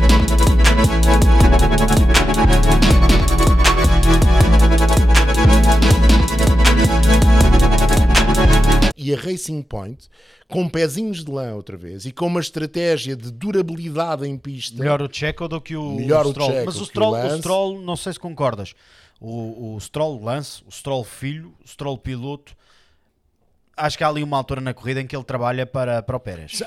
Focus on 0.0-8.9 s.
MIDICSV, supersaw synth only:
0, 0, Header, 1, 2, 480
1, 0, Start_track
1, 0, Key_signature, 3, "major"
1, 0, Tempo, 375000
1, 1800, Time_signature, 4, 2, 24, 8
1, 11419, End_track
2, 0, Start_track
2, 0, Title_t, "Supersaw synth"
2, 0, Program_c, 0, 81
2, 0, Note_on_c, 0, 57, 101
2, 0, Note_on_c, 0, 64, 94
2, 0, Note_on_c, 0, 71, 96
2, 0, Note_on_c, 0, 73, 93
2, 0, Note_on_c, 0, 83, 111
2, 1056, Note_off_c, 0, 57, 0
2, 1056, Note_off_c, 0, 64, 0
2, 1056, Note_off_c, 0, 71, 0
2, 1056, Note_off_c, 0, 73, 0
2, 1056, Note_off_c, 0, 83, 0
2, 1082, Note_on_c, 0, 57, 101
2, 1082, Note_on_c, 0, 64, 95
2, 1082, Note_on_c, 0, 71, 90
2, 1082, Note_on_c, 0, 80, 112
2, 1083, Note_on_c, 0, 73, 92
2, 1775, Note_off_c, 0, 57, 0
2, 1775, Note_off_c, 0, 64, 0
2, 1776, Note_off_c, 0, 71, 0
2, 1776, Note_off_c, 0, 73, 0
2, 1776, Note_off_c, 0, 80, 0
2, 1799, Note_on_c, 0, 64, 73
2, 1800, Note_on_c, 0, 57, 71
2, 1800, Note_on_c, 0, 66, 74
2, 1801, Note_on_c, 0, 50, 74
2, 1801, Note_on_c, 0, 73, 76
2, 1801, Note_on_c, 0, 80, 86
2, 3101, Note_off_c, 0, 64, 0
2, 3102, Note_off_c, 0, 50, 0
2, 3102, Note_off_c, 0, 57, 0
2, 3102, Note_off_c, 0, 66, 0
2, 3102, Note_off_c, 0, 73, 0
2, 3102, Note_off_c, 0, 80, 0
2, 3132, Note_on_c, 0, 64, 73
2, 3132, Note_on_c, 0, 66, 75
2, 3133, Note_on_c, 0, 50, 77
2, 3133, Note_on_c, 0, 57, 70
2, 3133, Note_on_c, 0, 73, 72
2, 3133, Note_on_c, 0, 80, 88
2, 3694, Note_off_c, 0, 50, 0
2, 3694, Note_off_c, 0, 57, 0
2, 3694, Note_off_c, 0, 64, 0
2, 3694, Note_off_c, 0, 66, 0
2, 3694, Note_off_c, 0, 73, 0
2, 3694, Note_off_c, 0, 80, 0
2, 3718, Note_on_c, 0, 52, 102
2, 3718, Note_on_c, 0, 64, 94
2, 3718, Note_on_c, 0, 66, 97
2, 3718, Note_on_c, 0, 74, 96
2, 3718, Note_on_c, 0, 85, 115
2, 4893, Note_off_c, 0, 52, 0
2, 4893, Note_off_c, 0, 64, 0
2, 4893, Note_off_c, 0, 66, 0
2, 4893, Note_off_c, 0, 85, 0
2, 4894, Note_off_c, 0, 74, 0
2, 4919, Note_on_c, 0, 74, 96
2, 4920, Note_on_c, 0, 64, 90
2, 4920, Note_on_c, 0, 66, 95
2, 4920, Note_on_c, 0, 80, 112
2, 4921, Note_on_c, 0, 52, 97
2, 5614, Note_off_c, 0, 64, 0
2, 5614, Note_off_c, 0, 66, 0
2, 5614, Note_off_c, 0, 74, 0
2, 5614, Note_off_c, 0, 80, 0
2, 5615, Note_off_c, 0, 52, 0
2, 5640, Note_on_c, 0, 73, 67
2, 5641, Note_on_c, 0, 57, 74
2, 5641, Note_on_c, 0, 64, 72
2, 5641, Note_on_c, 0, 80, 84
2, 5642, Note_on_c, 0, 71, 71
2, 6942, Note_off_c, 0, 57, 0
2, 6942, Note_off_c, 0, 64, 0
2, 6942, Note_off_c, 0, 71, 0
2, 6942, Note_off_c, 0, 73, 0
2, 6942, Note_off_c, 0, 80, 0
2, 6975, Note_on_c, 0, 73, 73
2, 6975, Note_on_c, 0, 80, 91
2, 6976, Note_on_c, 0, 57, 76
2, 6976, Note_on_c, 0, 64, 72
2, 6976, Note_on_c, 0, 71, 73
2, 7535, Note_off_c, 0, 57, 0
2, 7535, Note_off_c, 0, 64, 0
2, 7535, Note_off_c, 0, 71, 0
2, 7535, Note_off_c, 0, 73, 0
2, 7535, Note_off_c, 0, 80, 0
2, 7562, Note_on_c, 0, 64, 93
2, 7562, Note_on_c, 0, 71, 91
2, 7562, Note_on_c, 0, 73, 92
2, 7562, Note_on_c, 0, 83, 117
2, 7563, Note_on_c, 0, 57, 102
2, 8735, Note_off_c, 0, 71, 0
2, 8735, Note_off_c, 0, 73, 0
2, 8735, Note_off_c, 0, 83, 0
2, 8736, Note_off_c, 0, 57, 0
2, 8736, Note_off_c, 0, 64, 0
2, 8763, Note_on_c, 0, 64, 90
2, 8764, Note_on_c, 0, 57, 100
2, 8764, Note_on_c, 0, 71, 94
2, 8764, Note_on_c, 0, 73, 95
2, 8765, Note_on_c, 0, 80, 111
2, 9456, Note_off_c, 0, 57, 0
2, 9456, Note_off_c, 0, 64, 0
2, 9456, Note_off_c, 0, 71, 0
2, 9457, Note_off_c, 0, 73, 0
2, 9457, Note_off_c, 0, 80, 0
2, 9485, Note_on_c, 0, 50, 80
2, 9485, Note_on_c, 0, 57, 74
2, 9485, Note_on_c, 0, 64, 71
2, 9485, Note_on_c, 0, 66, 69
2, 9486, Note_on_c, 0, 73, 72
2, 9486, Note_on_c, 0, 80, 89
2, 10784, Note_off_c, 0, 50, 0
2, 10784, Note_off_c, 0, 57, 0
2, 10784, Note_off_c, 0, 64, 0
2, 10784, Note_off_c, 0, 66, 0
2, 10784, Note_off_c, 0, 73, 0
2, 10784, Note_off_c, 0, 80, 0
2, 10816, Note_on_c, 0, 64, 72
2, 10816, Note_on_c, 0, 73, 75
2, 10817, Note_on_c, 0, 66, 73
2, 10818, Note_on_c, 0, 50, 80
2, 10818, Note_on_c, 0, 57, 72
2, 10818, Note_on_c, 0, 80, 88
2, 11375, Note_off_c, 0, 64, 0
2, 11375, Note_off_c, 0, 73, 0
2, 11376, Note_off_c, 0, 50, 0
2, 11376, Note_off_c, 0, 57, 0
2, 11376, Note_off_c, 0, 66, 0
2, 11377, Note_off_c, 0, 80, 0
2, 11419, End_track
0, 0, End_of_file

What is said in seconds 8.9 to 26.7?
E a Racing Point, com pezinhos de lã outra vez e com uma estratégia de durabilidade em pista. Melhor o Checo do que o, Melhor o Stroll. Checo Mas o o Stroll, o, Lance. Stroll, não sei se concordas. O, o Stroll Lance, o Stroll filho, o Stroll piloto. Acho que há ali uma altura na corrida em que ele trabalha para, para o Pérez.